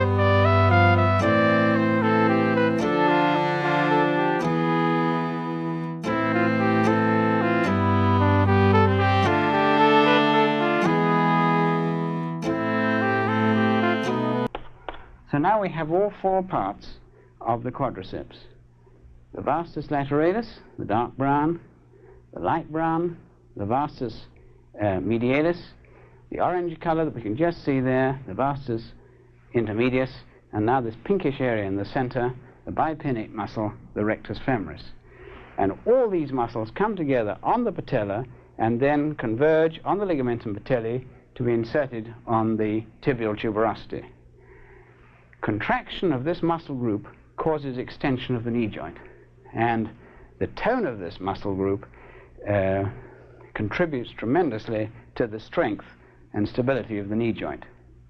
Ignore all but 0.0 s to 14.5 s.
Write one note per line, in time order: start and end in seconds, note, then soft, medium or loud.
0.00 1.19 G2 medium
0.00 1.23 G2 medium
0.00 0.72 G3 medium
0.00 1.21 B3 medium
0.18 0.46 D5 loud
0.45 0.70 E5 loud
0.70 1.05 F3 medium
0.70 0.96 F5 loud
0.97 1.22 E5 loud
1.20 2.79 A2 medium
1.20 2.77 A3 medium
1.20 2.78 C4 medium
1.20 2.78 E4 medium
1.20 1.77 D5 loud
1.24 2.80 A2 medium
1.24 1.99 E3 medium
1.24 2.02 C4 medium
1.76 2.04 C5 medium
2.02 2.81 E3 medium
2.02 2.81 C4 medium
2.02 2.28 A4 loud
2.29 2.55 G4 medium
2.56 2.68 B4 loud
2.79 4.41 D3 medium
2.79 3.59 F3 medium
2.79 4.39 A3 medium
2.79 4.39 D4 medium
2.79 4.40 F4 medium
2.79 3.10 A4 medium
2.83 4.41 D3 medium
2.83 3.60 D4 medium
3.08 3.37 F4 medium
3.36 3.62 D4 medium
3.63 4.46 F3 medium
3.63 4.43 D4 medium
3.63 3.90 F4 medium
3.91 4.03 A4 medium
4.17 4.43 G4 medium
4.41 5.80 E3 medium
4.41 5.83 E3 medium
4.41 6.01 B3 medium
4.41 5.84 B3 medium
4.41 6.02 E4 medium
4.41 5.77 G#4 medium
4.45 5.84 E3 medium
6.04 7.63 A2 medium
6.04 7.64 A2 medium
6.04 6.84 E3 medium
6.04 6.83 A3 medium
6.04 6.84 C4 medium
6.04 6.85 E4 medium
6.04 6.32 E4 medium
6.34 6.46 F4 medium
6.60 6.89 G4 loud
6.84 7.70 E3 medium
6.84 7.63 A3 medium
6.84 7.64 C4 medium
6.84 7.64 E4 medium
6.84 7.43 A4 medium
6.88 7.69 C4 medium
7.42 7.69 F4 loud
7.64 9.22 G2 medium
7.64 9.23 G2 medium
7.64 8.47 B3 medium
7.64 9.21 D4 medium
7.64 8.19 E4 medium
7.64 9.22 G4 medium
7.64 9.21 B4 medium
7.68 8.46 G3 medium
8.20 8.46 D4 loud
8.46 9.28 G3 medium
8.46 8.86 B3 medium
8.46 8.73 G4 loud
8.73 8.85 A4 loud
8.87 9.28 C4 medium
8.98 9.28 G4 loud
9.23 10.82 D3 medium
9.23 10.80 A3 medium
9.23 10.85 A3 medium
9.23 10.81 D4 medium
9.23 10.86 D4 medium
9.23 10.81 F4 medium
9.23 9.52 F4 loud
9.27 10.83 D3 medium
9.52 9.79 G4 loud
9.79 10.05 A4 loud
10.06 10.18 B4 loud
10.33 10.45 A4 medium
10.60 10.87 F4 loud
10.82 12.23 E3 medium
10.82 12.41 G#3 medium
10.82 12.17 G#3 medium
10.82 12.42 B3 medium
10.82 12.42 E4 medium
10.82 12.20 G#4 loud
10.86 12.24 E3 medium
10.86 12.24 B3 medium
12.43 14.03 A2 medium
12.43 14.01 A3 medium
12.43 14.02 C4 medium
12.43 14.02 E4 medium
12.47 14.03 A2 medium
12.47 13.24 A3 medium
12.47 13.24 C4 medium
12.47 13.03 E4 medium
13.02 13.30 G4 loud
13.28 14.06 A3 medium
13.28 14.10 C4 medium
13.28 13.54 A4 medium
13.55 13.81 G4 medium
13.82 13.93 F4 loud
14.04 14.47 B2 medium
14.04 14.47 A3 medium
14.04 14.47 B3 medium
14.04 14.47 F#4 medium
14.08 14.47 B2 medium
14.08 14.47 B3 medium
14.08 14.33 D#4 medium
14.34 14.47 B3 medium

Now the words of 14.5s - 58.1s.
So now we have all four parts of the quadriceps. The vastus lateralis, the dark brown, the light brown, the vastus uh, medialis, the orange color that we can just see there, the vastus intermedius, and now this pinkish area in the center, the bipinnate muscle, the rectus femoris. And all these muscles come together on the patella and then converge on the ligamentum patellae to be inserted on the tibial tuberosity. Contraction of this muscle group causes extension of the knee joint. And the tone of this muscle group uh, contributes tremendously to the strength and stability of the knee joint.